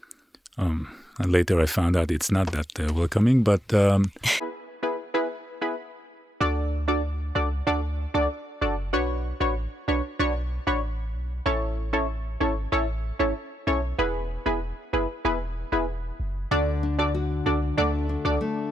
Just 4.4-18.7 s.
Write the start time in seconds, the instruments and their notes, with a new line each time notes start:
4.83 synth stab B3 E4 G#4 B4
5.14 synth stab B3 E4 G#4 B4
5.61 synth stab B3 E4 G#4 B4
6.40 808-style bass D2, synth stab D4 F#4 A4 D5
6.88 synth stab D4 F#4 A4 D5
7.35 808-style bass C#2, synth stab D4 F#4 A4 D5
7.67 808-style bass D2, synth stab D4 F#4 A4 D5
8.14 808-style bass C#2, synth stab D4 F#4 A4 D5
8.61 808-style bass F#1, synth stab D4 F#4 A4 D5
8.93 808-style bass B1, synth stab D4 F#4 B4 C#5
9.40 808-style bass A1, synth stab D4 F#4 B4 C#5
9.88 808-style bass B1, synth stab D4 F#4 B4 C#5
10.19 808-style bass B1, synth stab D4 F#4 B4 C#5
10.67 808-style bass A1, synth stab D4 F#4 B4 C#5
11.14 808-style bass B1
11.46 808-style bass A1, synth stab C#4 E4 A4 C#5
11.93 synth stab C#4 E4 A4 C#5
12.40 808-style bass G#1, synth stab C#4 E4 A4 C#5
12.72 808-style bass A1, synth stab C#4 E4 A4 C#5
13.19 808-style bass G#1, synth stab C#4 E4 A4 C#5
13.67 808-style bass B1, synth stab C#4 E4 A4 C#5
13.98 808-style bass E1, synth stab B3 E4 G#4 B4
14.46 808-style bass E1, synth stab B3 E4 G#4 B4
14.93 808-style bass F#1, synth stab B3 E4 G#4 B4
15.25 808-style bass E1, synth stab B3 E4 G#4 B4
15.72 808-style bass E1, synth stab B3 E4 G#4 B4
16.20 808-style bass F#1
16.51 808-style bass D2, nylon-string guitar D3, synth stab D4 F#4 A4 D5
16.83 nylon-string guitar D4
16.99 synth stab D4 F#4 A4 D5
17.14 nylon-string guitar F#4
17.46 808-style bass C#2, synth stab D4 F#4 A4 D5, nylon-string guitar D4
17.78 808-style bass D2, nylon-string guitar A3, synth stab D4 F#4 A4 D5
18.09 nylon-string guitar D4
18.25 808-style bass C#2, synth stab D4 F#4 A4 D5
18.41 nylon-string guitar A3